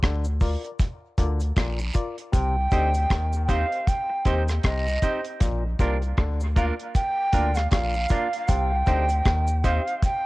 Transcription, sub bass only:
0, 0, Header, 1, 2, 480
1, 0, Start_track
1, 0, Key_signature, -2, "major"
1, 0, Tempo, 769231
1, 1456, Time_signature, 4, 2, 24, 8
1, 6400, End_track
2, 0, Start_track
2, 0, Title_t, "Sub bass"
2, 0, Program_c, 0, 38
2, 20, Note_on_c, 0, 38, 93
2, 352, Note_off_c, 0, 38, 0
2, 741, Note_on_c, 0, 38, 92
2, 949, Note_off_c, 0, 38, 0
2, 981, Note_on_c, 0, 34, 98
2, 1189, Note_off_c, 0, 34, 0
2, 1460, Note_on_c, 0, 36, 106
2, 1669, Note_off_c, 0, 36, 0
2, 1700, Note_on_c, 0, 38, 105
2, 1908, Note_off_c, 0, 38, 0
2, 1939, Note_on_c, 0, 39, 94
2, 2272, Note_off_c, 0, 39, 0
2, 2658, Note_on_c, 0, 39, 95
2, 2868, Note_off_c, 0, 39, 0
2, 2900, Note_on_c, 0, 36, 96
2, 3109, Note_off_c, 0, 36, 0
2, 3379, Note_on_c, 0, 34, 105
2, 3588, Note_off_c, 0, 34, 0
2, 3618, Note_on_c, 0, 36, 101
2, 3827, Note_off_c, 0, 36, 0
2, 3858, Note_on_c, 0, 38, 92
2, 4191, Note_off_c, 0, 38, 0
2, 4578, Note_on_c, 0, 38, 90
2, 4788, Note_off_c, 0, 38, 0
2, 4821, Note_on_c, 0, 34, 90
2, 5029, Note_off_c, 0, 34, 0
2, 5301, Note_on_c, 0, 36, 107
2, 5509, Note_off_c, 0, 36, 0
2, 5542, Note_on_c, 0, 38, 98
2, 5750, Note_off_c, 0, 38, 0
2, 5779, Note_on_c, 0, 39, 104
2, 6112, Note_off_c, 0, 39, 0
2, 6400, End_track
0, 0, End_of_file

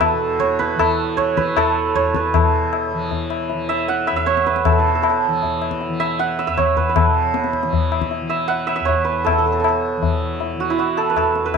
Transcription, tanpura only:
0, 0, Header, 1, 2, 480
1, 0, Start_track
1, 0, Tempo, 386598
1, 12, Time_signature, 3, 2, 24, 8
1, 7212, Tempo, 382409
1, 14449, End_track
2, 0, Start_track
2, 0, Title_t, "Tanpura"
2, 0, Program_c, 0, 104
2, 0, Note_on_c, 0, 40, 65
2, 0, Note_on_c, 0, 47, 58
2, 0, Note_on_c, 0, 52, 60
2, 171, Note_off_c, 0, 47, 0
2, 176, Note_on_c, 0, 47, 59
2, 933, Note_off_c, 0, 52, 0
2, 933, Note_on_c, 0, 52, 63
2, 1670, Note_off_c, 0, 52, 0
2, 1670, Note_on_c, 0, 52, 58
2, 2400, Note_off_c, 0, 40, 0
2, 2405, Note_on_c, 0, 40, 59
2, 2900, Note_off_c, 0, 47, 0
2, 2905, Note_on_c, 0, 47, 60
2, 3640, Note_off_c, 0, 52, 0
2, 3640, Note_on_c, 0, 52, 59
2, 4377, Note_off_c, 0, 52, 0
2, 4377, Note_on_c, 0, 52, 61
2, 5104, Note_off_c, 0, 40, 0
2, 5109, Note_on_c, 0, 40, 58
2, 5821, Note_off_c, 0, 47, 0
2, 5826, Note_on_c, 0, 47, 66
2, 6549, Note_off_c, 0, 52, 0
2, 6549, Note_on_c, 0, 52, 64
2, 7305, Note_off_c, 0, 52, 0
2, 7305, Note_on_c, 0, 52, 63
2, 8036, Note_off_c, 0, 40, 0
2, 8041, Note_on_c, 0, 40, 56
2, 8775, Note_off_c, 0, 47, 0
2, 8780, Note_on_c, 0, 47, 65
2, 9501, Note_off_c, 0, 52, 0
2, 9501, Note_on_c, 0, 52, 61
2, 10229, Note_off_c, 0, 52, 0
2, 10229, Note_on_c, 0, 52, 58
2, 10968, Note_off_c, 0, 40, 0
2, 10973, Note_on_c, 0, 40, 64
2, 11690, Note_off_c, 0, 47, 0
2, 11695, Note_on_c, 0, 47, 53
2, 12430, Note_off_c, 0, 52, 0
2, 12430, Note_on_c, 0, 52, 57
2, 13166, Note_off_c, 0, 52, 0
2, 13166, Note_on_c, 0, 52, 57
2, 13907, Note_off_c, 0, 40, 0
2, 13912, Note_on_c, 0, 40, 54
2, 14422, Note_off_c, 0, 47, 0
2, 14449, Note_off_c, 0, 40, 0
2, 14449, Note_off_c, 0, 52, 0
2, 14449, End_track
0, 0, End_of_file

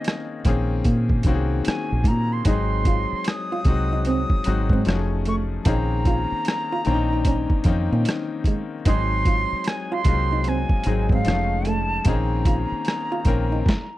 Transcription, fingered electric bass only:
0, 0, Header, 1, 3, 480
1, 0, Start_track
1, 0, Key_signature, -5, "minor"
1, 0, Tempo, 800000
1, 1474, Time_signature, 4, 2, 24, 8
1, 8384, End_track
2, 0, Start_track
2, 0, Title_t, "Fingered electric bass"
2, 0, Program_c, 0, 33
2, 274, Note_on_c, 0, 34, 77
2, 490, Note_off_c, 0, 34, 0
2, 512, Note_on_c, 0, 46, 97
2, 729, Note_off_c, 0, 46, 0
2, 751, Note_on_c, 0, 36, 84
2, 968, Note_off_c, 0, 36, 0
2, 1154, Note_on_c, 0, 34, 74
2, 1227, Note_on_c, 0, 46, 74
2, 1236, Note_off_c, 0, 34, 0
2, 1446, Note_off_c, 0, 46, 0
2, 1477, Note_on_c, 0, 32, 107
2, 1827, Note_off_c, 0, 32, 0
2, 2193, Note_on_c, 0, 36, 81
2, 2545, Note_off_c, 0, 36, 0
2, 2683, Note_on_c, 0, 32, 99
2, 2815, Note_off_c, 0, 32, 0
2, 2821, Note_on_c, 0, 44, 83
2, 2903, Note_off_c, 0, 44, 0
2, 2920, Note_on_c, 0, 29, 89
2, 3348, Note_off_c, 0, 29, 0
2, 3398, Note_on_c, 0, 34, 94
2, 3748, Note_off_c, 0, 34, 0
2, 4122, Note_on_c, 0, 34, 76
2, 4470, Note_off_c, 0, 34, 0
2, 4592, Note_on_c, 0, 41, 87
2, 4729, Note_off_c, 0, 41, 0
2, 4754, Note_on_c, 0, 46, 79
2, 4830, Note_off_c, 0, 46, 0
2, 5318, Note_on_c, 0, 32, 88
2, 5668, Note_off_c, 0, 32, 0
2, 6033, Note_on_c, 0, 36, 80
2, 6385, Note_off_c, 0, 36, 0
2, 6519, Note_on_c, 0, 32, 88
2, 6653, Note_off_c, 0, 32, 0
2, 6660, Note_on_c, 0, 44, 76
2, 6761, Note_on_c, 0, 29, 85
2, 6770, Note_off_c, 0, 44, 0
2, 7190, Note_off_c, 0, 29, 0
2, 7237, Note_on_c, 0, 34, 100
2, 7588, Note_off_c, 0, 34, 0
2, 7955, Note_on_c, 0, 34, 74
2, 8170, Note_off_c, 0, 34, 0
2, 8384, End_track
3, 0, Start_track
3, 0, Title_t, "Muted fingered electric bass strokes"
3, 1004, Note_on_c, 9, 29, 44
3, 1064, Note_off_c, 9, 29, 0
3, 1875, Note_on_c, 9, 29, 38
3, 1935, Note_off_c, 9, 29, 0
3, 3792, Note_on_c, 9, 29, 41
3, 3852, Note_off_c, 9, 29, 0
3, 5716, Note_on_c, 9, 29, 42
3, 5776, Note_off_c, 9, 29, 0
3, 7632, Note_on_c, 9, 29, 37
3, 7692, Note_off_c, 9, 29, 0
3, 8384, End_track
0, 0, End_of_file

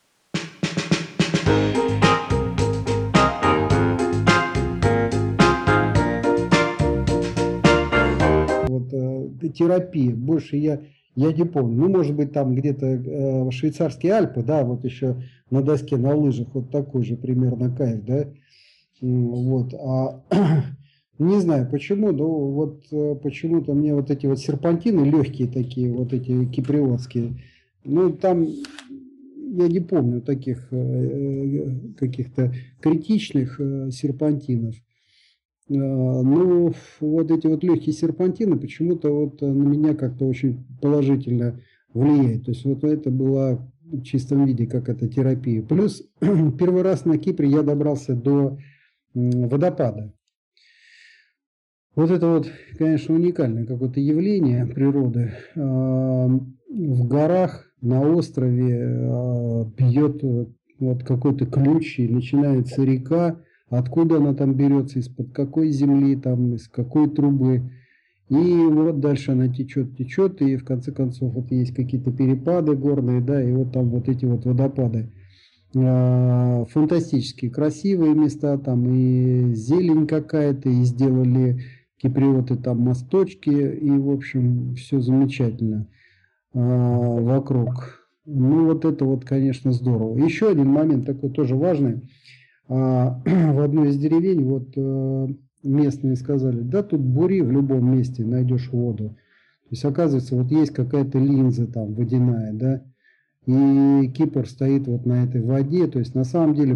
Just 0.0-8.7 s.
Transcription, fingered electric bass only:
0, 0, Header, 1, 2, 480
1, 0, Start_track
1, 0, Key_signature, -4, "major"
1, 0, Tempo, 561798
1, 1249, Time_signature, 4, 2, 24, 8
1, 7410, End_track
2, 0, Start_track
2, 0, Title_t, "Fingered electric bass"
2, 0, Program_c, 0, 33
2, 1252, Note_on_c, 0, 32, 100
2, 1434, Note_off_c, 0, 32, 0
2, 1610, Note_on_c, 0, 32, 84
2, 1793, Note_off_c, 0, 32, 0
2, 1971, Note_on_c, 0, 36, 72
2, 2062, Note_off_c, 0, 36, 0
2, 2090, Note_on_c, 0, 34, 78
2, 2181, Note_off_c, 0, 34, 0
2, 2208, Note_on_c, 0, 32, 96
2, 2392, Note_off_c, 0, 32, 0
2, 2447, Note_on_c, 0, 32, 84
2, 2631, Note_off_c, 0, 32, 0
2, 2686, Note_on_c, 0, 36, 80
2, 2779, Note_off_c, 0, 36, 0
2, 2927, Note_on_c, 0, 30, 84
2, 3019, Note_off_c, 0, 30, 0
2, 3046, Note_on_c, 0, 31, 74
2, 3138, Note_off_c, 0, 31, 0
2, 3165, Note_on_c, 0, 32, 92
2, 3350, Note_off_c, 0, 32, 0
2, 3522, Note_on_c, 0, 32, 86
2, 3707, Note_off_c, 0, 32, 0
2, 3890, Note_on_c, 0, 36, 73
2, 3980, Note_off_c, 0, 36, 0
2, 4013, Note_on_c, 0, 34, 78
2, 4103, Note_off_c, 0, 34, 0
2, 4124, Note_on_c, 0, 32, 91
2, 4309, Note_off_c, 0, 32, 0
2, 4371, Note_on_c, 0, 32, 88
2, 4553, Note_off_c, 0, 32, 0
2, 4609, Note_on_c, 0, 36, 78
2, 4700, Note_off_c, 0, 36, 0
2, 4845, Note_on_c, 0, 32, 85
2, 4938, Note_off_c, 0, 32, 0
2, 4967, Note_on_c, 0, 33, 78
2, 5059, Note_off_c, 0, 33, 0
2, 5088, Note_on_c, 0, 34, 92
2, 5271, Note_off_c, 0, 34, 0
2, 5447, Note_on_c, 0, 34, 79
2, 5631, Note_off_c, 0, 34, 0
2, 5807, Note_on_c, 0, 38, 76
2, 5899, Note_off_c, 0, 38, 0
2, 5925, Note_on_c, 0, 36, 84
2, 6018, Note_off_c, 0, 36, 0
2, 6043, Note_on_c, 0, 34, 88
2, 6228, Note_off_c, 0, 34, 0
2, 6288, Note_on_c, 0, 34, 82
2, 6472, Note_off_c, 0, 34, 0
2, 6531, Note_on_c, 0, 38, 79
2, 6713, Note_off_c, 0, 38, 0
2, 6771, Note_on_c, 0, 36, 88
2, 7008, Note_off_c, 0, 36, 0
2, 7008, Note_on_c, 0, 39, 95
2, 7192, Note_off_c, 0, 39, 0
2, 7372, Note_on_c, 0, 39, 83
2, 7410, Note_off_c, 0, 39, 0
2, 7410, End_track
0, 0, End_of_file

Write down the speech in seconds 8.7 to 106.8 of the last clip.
вот э, терапия. Больше я, я не помню. Ну, может быть, там где-то э, швейцарские Альпы, да, вот еще на доске, на лыжах, вот такой же примерно кайф, да. Вот. А не знаю почему, но вот э, почему-то мне вот эти вот серпантины легкие такие, вот эти киприотские, ну там я не помню таких э, э, каких-то критичных серпантинов. Ну, вот эти вот легкие серпантины почему-то вот на меня как-то очень положительно влияют. То есть вот это была в чистом виде как это терапия. Плюс первый раз на Кипре я добрался до водопада. Вот это вот, конечно, уникальное какое-то явление природы. А, в горах, на острове а, бьет вот какой-то ключ, и начинается река, откуда она там берется, из-под какой земли, там, из какой трубы. И вот дальше она течет, течет, и в конце концов вот есть какие-то перепады горные, да, и вот там вот эти вот водопады. А, фантастические, красивые места, там и зелень какая-то, и сделали киприоты там мосточки, и в общем все замечательно а, вокруг. Ну вот это вот, конечно, здорово. Еще один момент такой тоже важный. А, в одной из деревень вот э, местные сказали, да тут бури в любом месте, найдешь воду. То есть оказывается, вот есть какая-то линза там водяная, да, и Кипр стоит вот на этой воде. То есть на самом деле